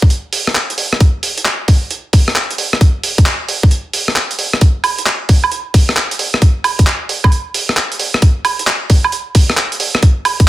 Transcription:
0.02 kick loud
0.10 closed hi-hat medium
0.33 open hi-hat loud
0.47 cross-stick medium
0.55 clap loud
0.55 closed hi-hat medium
0.70 closed hi-hat medium
0.78 open hi-hat medium
0.93 cross-stick medium
1.00 kick loud
1.00 closed hi-hat medium
1.23 open hi-hat loud
1.38 closed hi-hat medium
1.45 clap loud
1.68 kick loud
1.68 open hi-hat medium
1.91 closed hi-hat medium
2.13 kick loud
2.13 open hi-hat loud
2.28 cross-stick medium
2.36 clap loud
2.36 closed hi-hat medium
2.51 closed hi-hat medium
2.58 open hi-hat medium
2.73 cross-stick medium
2.73 closed hi-hat soft
2.81 kick loud
2.81 closed hi-hat medium
3.03 open hi-hat loud
3.18 kick loud
3.18 closed hi-hat medium
3.26 clap loud
3.26 closed hi-hat medium
3.49 open hi-hat medium
3.63 kick loud
3.71 closed hi-hat medium
3.93 open hi-hat loud
4.08 cross-stick medium
4.16 clap loud
4.16 closed hi-hat medium
4.31 closed hi-hat medium
4.39 open hi-hat medium
4.53 cross-stick medium
4.53 closed hi-hat soft
4.61 kick loud
4.61 closed hi-hat medium
4.84 open hi-hat loud
4.84 high woodblock medium
4.98 closed hi-hat medium
5.06 clap loud
5.29 kick loud
5.29 open hi-hat medium
5.44 high woodblock medium
5.52 closed hi-hat medium
5.74 kick loud
5.74 open hi-hat loud
5.89 cross-stick medium
5.97 clap loud
5.97 closed hi-hat medium
6.11 closed hi-hat medium
6.19 open hi-hat medium
6.34 cross-stick medium
6.42 kick loud
6.42 closed hi-hat medium
6.64 open hi-hat loud
6.64 high woodblock medium
6.79 kick loud
6.79 closed hi-hat medium
6.87 clap loud
6.87 closed hi-hat medium
7.09 open hi-hat medium
7.24 kick loud
7.24 high woodblock medium
7.32 closed hi-hat medium
7.54 open hi-hat loud
7.69 cross-stick medium
7.77 clap loud
7.77 closed hi-hat medium
7.92 closed hi-hat medium
8.00 open hi-hat medium
8.14 cross-stick medium
8.14 closed hi-hat soft
8.22 kick loud
8.22 closed hi-hat medium
8.45 open hi-hat loud
8.45 high woodblock medium
8.59 closed hi-hat medium
8.67 clap loud
8.67 closed hi-hat medium
8.90 kick loud
8.90 open hi-hat medium
9.04 high woodblock medium
9.12 closed hi-hat medium
9.35 kick loud
9.35 open hi-hat loud
9.50 cross-stick medium
9.57 clap loud
9.57 closed hi-hat medium
9.72 closed hi-hat medium
9.80 open hi-hat loud
9.95 cross-stick medium
9.95 closed hi-hat soft
10.02 kick loud
10.02 closed hi-hat medium
10.25 open hi-hat loud
10.25 high woodblock medium
10.40 kick loud
10.40 closed hi-hat medium

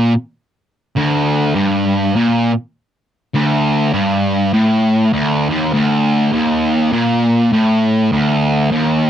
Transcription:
0.00 0.12 A#2 loud
0.97 1.55 D2 loud
1.55 2.14 G2 loud
2.16 2.51 A#2 loud
3.34 3.93 D2 loud
3.93 4.53 G2 loud
4.54 5.13 A2 loud
5.13 5.49 D2 loud
5.49 5.72 D#2 loud
5.73 6.32 D2 loud
6.32 6.92 D#2 loud
6.93 7.52 A#2 loud
7.52 8.12 A2 loud
8.12 8.71 D2 loud
8.72 9.09 D#2 loud

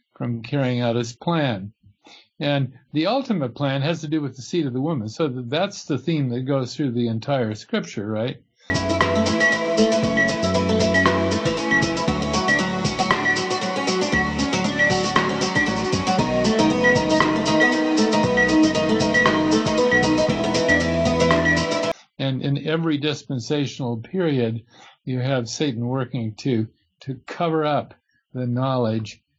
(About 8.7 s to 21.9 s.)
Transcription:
8.70 9.32 F#2 medium
8.75 8.88 E3 medium
8.75 kick loud
8.75 shaker medium
8.89 8.96 E4 medium
8.89 shaker soft
9.01 9.14 E3 medium
9.01 cross-stick medium
9.01 shaker soft
9.15 9.26 A3 medium
9.26 9.39 E3 medium
9.26 shaker medium
9.40 9.50 C#4 medium
9.40 claves medium
9.40 shaker soft
9.43 claves medium
9.48 claves soft
9.52 9.76 E3 medium
9.52 shaker soft
9.77 9.90 A3 medium
9.77 shaker medium
9.92 10.02 E3 medium
9.92 shaker soft
10.03 10.34 F#1 medium
10.03 10.28 C#4 medium
10.03 kick loud
10.03 shaker soft
10.17 claves medium
10.28 10.42 E3 medium
10.28 shaker medium
10.42 11.37 F#2 medium
10.42 10.50 E4 medium
10.42 shaker soft
10.54 10.67 E3 medium
10.54 shaker soft
10.69 10.79 A3 medium
10.80 10.93 E3 medium
10.80 kick medium
10.80 shaker medium
10.94 11.04 C#4 medium
10.94 claves medium
10.94 shaker soft
11.06 11.30 E3 medium
11.06 cross-stick medium
11.06 shaker soft
11.31 11.44 A3 medium
11.31 shaker medium
11.45 11.56 E3 medium
11.45 kick loud
11.45 shaker soft
11.57 11.81 C#4 medium
11.57 shaker soft
11.71 12.01 F#1 medium
11.71 claves medium
11.82 11.95 E3 medium
11.82 kick loud
11.82 shaker medium
11.97 12.03 E4 medium
11.97 shaker soft
12.08 12.39 D2 loud
12.08 12.21 F#3 medium
12.08 kick loud
12.08 shaker soft
12.22 12.33 C#4 medium
12.34 12.47 F#3 loud
12.34 shaker medium
12.47 13.42 D1 medium
12.47 12.58 D4 medium
12.47 claves medium
12.47 shaker soft
12.59 12.83 F#3 medium
12.59 shaker soft
12.85 12.98 C#4 medium
12.85 kick loud
12.85 shaker medium
12.99 13.09 F#3 medium
12.99 shaker soft
13.10 13.35 D4 medium
13.10 cross-stick medium
13.10 shaker soft
13.25 claves medium
13.36 13.49 F#3 medium
13.36 shaker medium
13.50 13.57 F#4 medium
13.50 shaker soft
13.61 13.74 F#3 medium
13.61 shaker soft
13.76 13.87 C#4 medium
13.87 14.00 F#3 medium
13.87 shaker medium
14.01 14.12 D4 medium
14.01 shaker soft
14.12 14.45 D2 loud
14.12 14.37 F#3 medium
14.12 kick loud
14.12 claves medium
14.12 shaker soft
14.39 14.52 C#4 medium
14.39 shaker medium
14.52 15.47 D1 medium
14.52 14.63 F#3 loud
14.52 shaker soft
14.64 14.89 D4 medium
14.64 shaker soft
14.79 claves medium
14.90 15.03 F#3 medium
14.90 kick medium
14.90 shaker medium
14.94 shaker medium
14.96 shaker soft
14.99 shaker soft
15.02 15.11 F#4 medium
15.02 shaker soft
15.05 shaker soft
15.16 15.29 F#3 medium
15.16 cross-stick medium
15.16 shaker soft
15.29 15.40 C#4 medium
15.41 15.54 F#3 medium
15.41 shaker medium
15.55 15.66 D4 medium
15.55 kick loud
15.55 claves medium
15.55 shaker soft
15.66 15.84 A1 medium
15.66 15.91 F#3 medium
15.66 shaker soft
15.76 shaker soft
15.84 shaker soft
15.92 16.02 F#2 medium
15.92 16.05 C#4 medium
15.92 kick medium
15.92 shaker medium
16.07 16.17 F#3 medium
16.07 shaker soft
16.18 16.50 B1 medium
16.18 16.43 D#3 medium
16.18 kick loud
16.18 shaker soft
16.44 16.57 A3 medium
16.44 shaker medium
16.59 17.53 F#1 medium
16.59 16.69 D#3 loud
16.59 shaker soft
16.70 16.94 B3 medium
16.84 claves medium
16.95 17.08 D#3 medium
16.95 kick loud
16.95 shaker medium
17.09 17.16 D#4 medium
17.09 shaker soft
17.12 shaker soft
17.14 shaker soft
17.16 shaker soft
17.18 cross-stick medium
17.18 shaker soft
17.20 17.34 D#3 medium
17.20 shaker soft
17.36 17.46 A3 medium
17.46 17.60 D#3 medium
17.46 shaker medium
17.60 17.71 B3 medium
17.60 claves medium
17.72 17.97 D#3 medium
17.72 shaker soft
17.97 18.11 A3 medium
17.97 shaker medium
18.12 18.23 D#3 medium
18.12 shaker soft
18.23 18.55 B1 loud
18.23 18.48 B3 medium
18.23 kick loud
18.23 shaker soft
18.37 claves medium
18.48 18.62 D#3 medium
18.48 shaker medium
18.63 19.57 F#1 medium
18.63 18.70 D#4 medium
18.63 shaker soft
18.74 18.88 D#3 medium
18.74 shaker soft
18.89 19.00 A3 medium
19.00 19.13 D#3 medium
19.00 kick medium
19.00 shaker medium
19.14 19.25 B3 medium
19.14 claves medium
19.14 shaker soft
19.26 19.51 D#3 medium
19.26 cross-stick medium
19.26 shaker soft
19.51 19.65 A3 medium
19.51 shaker medium
19.66 19.76 D#3 medium
19.66 kick medium
19.66 shaker soft
19.77 20.02 B3 medium
19.77 shaker soft
19.91 20.22 B1 medium
19.91 claves medium
20.03 20.16 D#3 medium
20.03 kick medium
20.03 shaker medium
20.17 20.24 D#4 medium
20.17 shaker soft
20.28 20.60 E1 loud
20.28 20.42 E3 medium
20.28 kick loud
20.28 shaker soft
20.44 20.54 B3 medium
20.54 20.67 E3 loud
20.54 shaker medium
20.68 21.62 E2 medium
20.68 20.79 D4 medium
20.68 claves medium
20.68 shaker soft
20.80 21.05 E3 medium
20.80 shaker soft
21.05 21.18 B3 medium
21.05 kick loud
21.05 shaker medium
21.20 21.30 E3 medium
21.20 shaker soft
21.31 21.56 D4 medium
21.31 cross-stick medium
21.31 shaker soft
21.45 claves medium
21.57 21.70 E3 medium
21.57 shaker medium
21.71 21.78 E4 medium
21.71 shaker soft
21.83 21.92 E3 medium
21.83 shaker soft

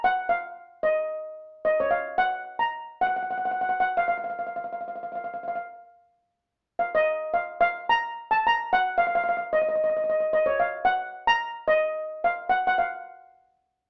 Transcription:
0.04 0.32 F#5 medium
0.29 0.86 F5 medium
0.83 1.64 D#5 medium
1.65 1.79 D#5 medium
1.80 1.93 C#5 medium
1.91 2.20 F5 medium
2.18 2.62 F#5 medium
2.59 3.01 A#5 medium
3.01 3.06 F#5 medium
3.07 3.15 F#5 medium
3.16 3.21 F#5 medium
3.23 3.29 F#5 soft
3.31 3.36 F#5 medium
3.38 3.44 F#5 medium
3.45 3.50 F#5 medium
3.51 3.60 F#5 medium
3.61 3.68 F#5 medium
3.69 3.77 F#5 medium
3.80 3.96 F#5 medium
3.97 4.07 F5 medium
4.08 4.16 F5 medium
4.18 4.23 F5 soft
4.24 4.28 F5 medium
4.30 4.38 F5 soft
4.39 4.45 F5 medium
4.47 4.54 F5 soft
4.56 4.62 F5 medium
4.64 4.70 F5 soft
4.73 4.79 F5 soft
4.81 4.86 F5 soft
4.88 4.93 F5 soft
4.96 5.01 F5 soft
5.03 5.09 F5 soft
5.12 5.14 F5 soft
5.12 5.22 F5 soft
5.24 5.31 F5 soft
5.34 5.39 F5 soft
5.43 5.47 F5 soft
5.48 5.54 F5 medium
5.55 5.61 F5 medium
6.79 6.86 F5 medium
6.95 7.31 D#5 medium
7.34 7.59 F5 medium
7.61 7.86 F5 loud
7.89 8.28 A#5 loud
8.31 8.43 A5 medium
8.47 8.72 A#5 medium
8.73 8.99 F#5 loud
8.98 9.05 F5 medium
9.07 9.13 F5 medium
9.15 9.21 F5 medium
9.24 9.28 F5 medium
9.29 9.36 F5 medium
9.37 9.43 F5 medium
9.53 9.60 D#5 medium
9.62 9.68 D#5 medium
9.69 9.74 D#5 medium
9.76 9.82 D#5 medium
9.84 9.88 D#5 medium
9.90 9.95 D#5 medium
9.97 10.03 D#5 medium
10.04 10.08 D#5 medium
10.10 10.19 D#5 medium
10.20 10.27 D#5 medium
10.33 10.48 D#5 medium
10.46 10.59 C#5 medium
10.60 10.72 F5 medium
10.85 11.29 F#5 loud
11.27 11.69 A#5 medium
11.68 12.24 D#5 medium
12.24 12.51 F5 medium
12.49 12.63 F#5 medium
12.67 12.77 F#5 medium
12.78 13.90 F5 medium

